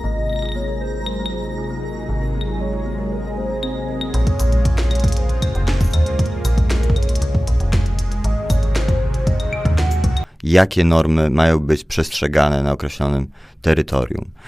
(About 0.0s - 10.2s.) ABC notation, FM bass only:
X:1
M:4/4
L:1/16
Q:1/4=117
K:Bbm
V:1 name="FM bass" clef=bass
A,,,16 | A,,,16 | B,,, z B,,,8 z F,,,3 E,, z | z2 B,,,6 D,,2 B,,, F,,,4- F,,, |
A,,, z A,,,8 z E,,3 C,, z |]